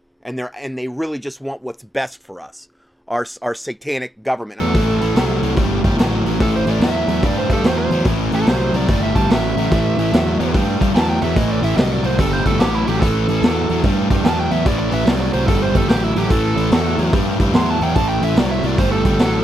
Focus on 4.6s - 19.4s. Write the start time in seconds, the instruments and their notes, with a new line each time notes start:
Already playing: lead electric guitar A4
4.60 picked electric bass E2, overdriven electric guitar A2 F#3, open hi-hat
4.74 picked electric bass A1, overdriven electric guitar A2 E3, kick, open hi-hat
5.01 picked electric bass A1, overdriven electric guitar A2 E3, open hi-hat
5.15 picked electric bass C2, overdriven electric guitar A2 F#3, snare, open hi-hat
5.42 picked electric bass C2, overdriven electric guitar A2 F#3, open hi-hat
5.56 picked electric bass G1, overdriven electric guitar A2 G3, kick, open hi-hat
5.84 picked electric bass G1, overdriven electric guitar A2 G3, kick, open hi-hat
5.97 picked electric bass A1, overdriven electric guitar A2 F#3, snare, open hi-hat
6.24 picked electric bass A1, overdriven electric guitar A2 F#3, open hi-hat
6.40 picked electric bass A1, overdriven electric guitar A2 E3, lead electric guitar A4, kick, open hi-hat
6.56 lead electric guitar C5
6.66 picked electric bass A1, overdriven electric guitar A2 E3, open hi-hat
6.71 lead electric guitar D5
6.79 picked electric bass E2, overdriven electric guitar A2 F#3, snare, open hi-hat
6.85 lead electric guitar E5
7.07 picked electric bass E2, overdriven electric guitar A2 F#3, open hi-hat
7.22 picked electric bass G2, overdriven electric guitar A2 G3, kick, open hi-hat
7.26 lead electric guitar D5
7.38 lead electric guitar C5
7.49 picked electric bass G2, overdriven electric guitar A2 G3, lead electric guitar A4, kick, open hi-hat
7.63 picked electric bass E2, overdriven electric guitar A2 F#3, lead electric guitar C5, snare, open hi-hat
7.78 lead electric guitar C5
7.89 picked electric bass E2, overdriven electric guitar A2 F#3, open hi-hat
8.05 picked electric bass A1, overdriven electric guitar A2 E3, kick, open hi-hat
8.31 picked electric bass A1, overdriven electric guitar A2 E3, lead electric guitar A4, open hi-hat
8.47 picked electric bass C2, overdriven electric guitar A2 F#3, lead electric guitar C5, snare, open hi-hat
8.73 picked electric bass C2, overdriven electric guitar A2 F#3, lead electric guitar D5, open hi-hat
8.88 picked electric bass G1, overdriven electric guitar A2 G3, kick, open hi-hat
9.03 lead electric guitar E5
9.14 picked electric bass G1, overdriven electric guitar A2 G3, lead electric guitar A5, kick, open hi-hat
9.29 picked electric bass A1, overdriven electric guitar A2 F#3, lead electric guitar E5, snare, open hi-hat
9.56 picked electric bass A1, overdriven electric guitar A2 F#3, open hi-hat
9.71 picked electric bass A1, overdriven electric guitar A2 E3, kick, open hi-hat
9.97 picked electric bass A1, overdriven electric guitar A2 E3, open hi-hat
10.12 picked electric bass E2, overdriven electric guitar A2 F#3, snare, open hi-hat
10.39 picked electric bass E2, overdriven electric guitar A2 F#3, open hi-hat
10.53 picked electric bass G2, overdriven electric guitar A2 G3, kick, open hi-hat
10.80 picked electric bass G2, overdriven electric guitar A2 G3, kick, open hi-hat
10.94 picked electric bass E2, overdriven electric guitar A2 F#3, lead electric guitar A5, snare, open hi-hat
11.09 lead electric guitar G5
11.21 picked electric bass E2, overdriven electric guitar A2 F#3, lead electric guitar E5, open hi-hat
11.36 picked electric bass A1, overdriven electric guitar A2 E3, lead electric guitar D#5, kick, open hi-hat
11.51 lead electric guitar D5
11.63 picked electric bass A1, overdriven electric guitar A2 E3, lead electric guitar E5, open hi-hat
11.76 picked electric bass C2, overdriven electric guitar A2 F#3, lead electric guitar D#5, snare, open hi-hat
11.93 lead electric guitar D5
12.03 picked electric bass C2, overdriven electric guitar A2 F#3, lead electric guitar C5, open hi-hat
12.18 picked electric bass G1, overdriven electric guitar A2 G3, lead electric guitar A4, kick, open hi-hat
12.33 lead electric guitar C5
12.45 picked electric bass G1, overdriven electric guitar A2 G3, lead electric guitar A4, kick, open hi-hat
12.59 picked electric bass A1, overdriven electric guitar A2 F#3, lead electric guitar G4, snare, open hi-hat
12.75 lead electric guitar E4
12.87 picked electric bass A1, overdriven electric guitar A2 F#3, lead electric guitar G4, open hi-hat
13.00 picked electric bass A1, overdriven electric guitar A2 E3, lead electric guitar A4, kick, open hi-hat
13.28 picked electric bass A1, overdriven electric guitar A2 E3, open hi-hat
13.42 picked electric bass E2, overdriven electric guitar A2 F#3, snare, open hi-hat
13.69 picked electric bass E2, overdriven electric guitar A2 F#3, open hi-hat
13.83 picked electric bass G2, overdriven electric guitar A2 G3, kick, open hi-hat
14.10 picked electric bass G2, overdriven electric guitar A2 G3, kick, open hi-hat
14.24 picked electric bass E2, overdriven electric guitar A2 F#3, lead electric guitar A5, snare, open hi-hat
14.40 lead electric guitar G5
14.51 picked electric bass E2, overdriven electric guitar A2 F#3, lead electric guitar E5, open hi-hat
14.65 picked electric bass A1, overdriven electric guitar A2 E3, lead electric guitar D5, kick, open hi-hat
14.79 lead electric guitar D5
14.91 picked electric bass A1, overdriven electric guitar A2 E3, lead electric guitar E5, open hi-hat
15.05 picked electric bass C2, overdriven electric guitar A2 F#3, lead electric guitar D5, snare, open hi-hat
15.20 lead electric guitar D5
15.33 picked electric bass C2, overdriven electric guitar A2 F#3, lead electric guitar C5, open hi-hat
15.46 picked electric bass G1, overdriven electric guitar A2 G3, lead electric guitar A4, kick, open hi-hat
15.62 lead electric guitar C5
15.74 picked electric bass G1, overdriven electric guitar A2 G3, lead electric guitar A4, kick, open hi-hat
15.88 picked electric bass A1, overdriven electric guitar A2 F#3, lead electric guitar G4, snare, open hi-hat
16.04 lead electric guitar E4
16.16 picked electric bass A1, overdriven electric guitar A2 F#3, lead electric guitar G4, open hi-hat
16.30 picked electric bass A1, overdriven electric guitar A2 E3, lead electric guitar A4, kick, open hi-hat
16.56 picked electric bass A1, overdriven electric guitar A2 E3, open hi-hat
16.71 picked electric bass E2, overdriven electric guitar A2 F#3, snare, open hi-hat
16.98 picked electric bass E2, overdriven electric guitar A2 F#3, open hi-hat
17.13 picked electric bass G2, overdriven electric guitar A2 G3, kick, open hi-hat
17.39 picked electric bass G2, overdriven electric guitar A2 G3, kick, open hi-hat
17.53 picked electric bass E2, overdriven electric guitar A2 F#3, lead electric guitar C6, snare, open hi-hat
17.70 lead electric guitar A5
17.80 picked electric bass E2, overdriven electric guitar A2 F#3, lead electric guitar G5, open hi-hat
17.96 picked electric bass A1, overdriven electric guitar A2 E3, lead electric guitar A5, kick, open hi-hat
18.09 lead electric guitar G5
18.22 picked electric bass A1, overdriven electric guitar A2 E3, lead electric guitar E5, open hi-hat
18.36 picked electric bass C2, overdriven electric guitar A2 F#3, lead electric guitar D5, snare, open hi-hat
18.51 lead electric guitar E5
18.63 picked electric bass C2, overdriven electric guitar A2 F#3, lead electric guitar D5, open hi-hat
18.78 picked electric bass G1, overdriven electric guitar A2 G3, lead electric guitar C5, kick, open hi-hat
18.92 lead electric guitar A4
19.04 picked electric bass G1, overdriven electric guitar A2 G3, kick, open hi-hat
19.19 picked electric bass A1, overdriven electric guitar A2 F#3, snare, open hi-hat